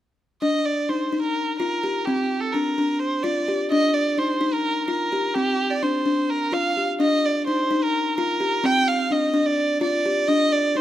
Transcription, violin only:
0.42 D#5
0.65 D5
0.89 C5
1.22 A#4
1.59 A#4
2.05 G4
2.40 A4
2.52 A#4
2.99 C5
3.23 D5
3.70 D#5
3.94 D5
4.18 C5
4.53 A#4
4.88 A#4
5.35 G4
5.70 D5
5.82 C5
6.30 A#4
6.53 F5
7.00 D#5
7.25 D5
7.47 C5
7.83 A#4
8.18 A#4
8.66 G5
8.88 F5
9.12 D#5
9.46 D5
9.82 D5
10.27 D#5
10.52 D5
10.76 C5

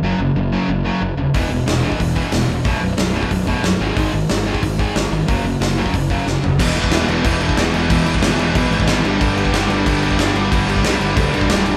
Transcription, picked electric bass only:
0.02 F#1
0.19 F#1
0.35 F#1
0.68 F#1
1.01 F#1
1.17 D#1
1.34 E1
1.50 E1
1.66 E1
2.00 E1
2.32 E1
2.48 E1
2.65 B0
2.82 B0
2.98 B0
3.31 B0
3.64 B0
3.81 G#1
3.96 G#1
4.13 G#1
4.30 G#1
4.63 G#1
4.96 G#1
5.11 G#1
5.29 F#1
5.44 F#1
5.60 F#1
5.94 F#1
6.26 F#1
6.43 F#1
6.59 E1
6.90 E1
7.08 E1
7.25 E1
7.57 E1
7.74 E1
7.90 E1
8.06 E1
8.22 G#1
8.38 E1
8.55 B1
8.70 G#1
8.87 G#1
9.04 G1
9.21 G1
9.54 G1
9.69 G1
9.86 G1
10.18 G1
10.34 G1
10.52 G1
10.67 G1
10.83 B1
11.00 G1
11.16 D2
11.33 B1
11.49 D1

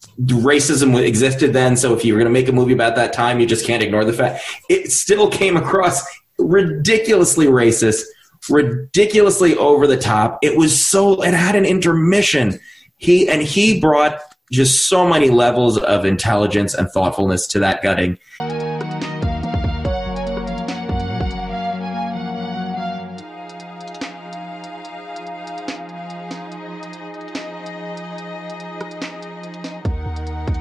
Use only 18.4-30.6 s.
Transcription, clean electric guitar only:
Already playing: D#3
18.40 A#3
18.60 D#4
18.81 F#3
19.02 D#3
19.22 A#3
19.43 A#3
19.64 D#3
19.85 F#2
20.06 F#3
20.27 A#3
20.47 F3
20.69 F#2
20.89 F#3
21.10 F#3
21.31 F#2
21.52 F#2
21.73 F#3
21.93 A#3
22.14 F3
22.35 F#2
22.56 F#3
22.77 F#3
22.98 F#2

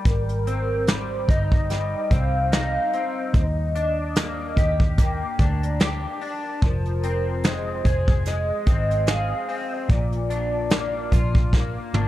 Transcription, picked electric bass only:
0.05 G#1
1.28 G1
2.11 C2
3.34 D#2
4.57 D#2
5.39 D2
6.62 F1
7.85 F1
8.67 G#1
9.89 A#1
11.12 A#1
11.94 G#1

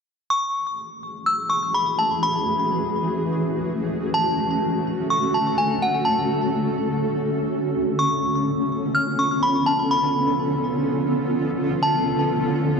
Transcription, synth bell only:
0.30 C#6
1.26 E6
1.50 C#6
1.74 B5
1.99 A5
2.23 B5
4.14 A5
5.10 C#6
5.34 A5
5.58 G#5
5.82 F#5
6.05 A5
7.99 C#6
8.95 F6
9.19 C#6
9.43 B5
9.66 A5
9.91 B5
11.83 A5

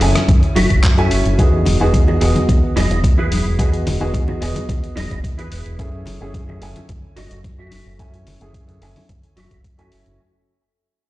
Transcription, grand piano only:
0.00 A3 C#4 E4 G#5
0.98 A3 C#4 E4 G#5
1.38 B3 D#4 F#4 G#4
1.80 B3 D#4 F#4 G#4
2.20 B3 F#4 G#4 D#5
3.58 B3 F#4 G#4 D#5
4.00 B3 D#4 F#4 G#4
4.41 B3 F#4 G#4 D#5
5.79 A3 C#4 E4 G#4
6.21 A3 C#4 E4 G#4
6.61 A3 C#4 E4 G#5
7.99 A3 C#4 E4 G#5
8.41 A3 C#4 E4 G#4
8.81 A3 C#4 E4 G#5
9.78 A3 C#4 E4 G#5

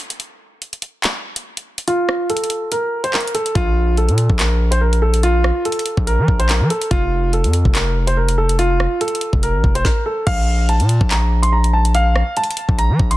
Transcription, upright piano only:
1.88 F4
2.30 A4
2.72 A#4
3.04 C5
3.14 A#4
3.34 A4
3.55 F4
3.98 A4
4.39 A#4
4.71 C5
4.81 A#4
5.02 A4
5.23 F4
5.65 A4
6.07 A#4
6.39 C5
6.49 A#4
6.70 A4
6.91 F4
7.33 A4
7.75 A#4
8.07 C5
8.17 A#4
8.38 A4
8.59 F4
9.01 A4
9.43 A#4
9.75 C5
9.85 A#4
10.06 A4
10.27 F5
10.69 A5
11.11 A#5
11.43 C6
11.52 A#5
11.73 A5
11.95 F5
12.37 A5
12.78 A#5
13.11 C6

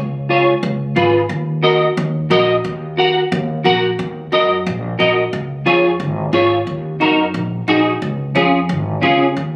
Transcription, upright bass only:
Already playing: C#2
0.63 C#2
0.96 G#1
1.29 D#2
1.97 D#2
2.31 A#1
2.64 D#2
3.32 D#2
3.65 A#1
3.99 D#2
4.32 F#2
4.67 A#1
5.00 A#1
5.33 C#2
5.66 F2
6.00 G#1
6.33 G#1
6.67 D#2
7.01 F#2
7.34 A#1
7.68 A#1
8.02 C#2
8.35 F2
8.69 G#1
9.03 C#2
9.37 D#2

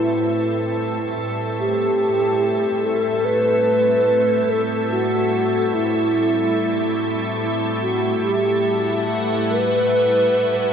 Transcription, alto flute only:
Already playing: E4
1.59 G4
2.85 A4
3.25 B4
4.50 A4
4.91 F#4
5.74 E4
7.82 F#4
8.24 G4
9.51 B4

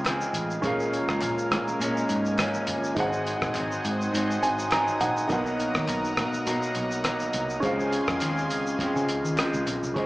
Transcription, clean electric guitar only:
0.04 C#3 F3 G#3 C4
0.62 A#2 F3 G#3
0.67 C#4
1.79 A#2 F3 G#3 C#4
2.37 A#2 F3 G#3 C#4
2.96 G#2 D#3 F#3 C4 D#4
3.54 D#3 F#3 C4 D#4
4.13 D#3 F#3 C4 D#4
4.70 D#3 F#3 C4 D#4
5.28 B2 F#3 A#3
5.33 D#4
6.45 B2 F#3 A#3 D#4
7.03 B2 F#3 A#3 D#4
7.63 C#3 F3 G#3 C4
8.20 C#3 F3 G#3 C4
8.78 C#3 F3 G#3 C4
9.36 C#3 F3 G#3 C4
9.95 C#3 F3 G#3
10.00 C4

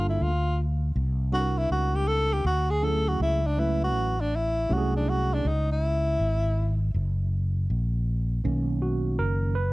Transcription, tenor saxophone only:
0.10 E4
0.23 F4
1.34 F#4
1.58 E4
1.72 F#4
1.95 G4
2.08 A4
2.33 G4
2.47 F#4
2.70 G#4
2.84 A4
3.08 F#4
3.22 E4
3.47 D4
3.60 E4
3.84 F#4
4.21 D4
4.36 E4
4.74 F#4
4.96 D4
5.10 F#4
5.34 D4
5.48 D#4
5.72 E4

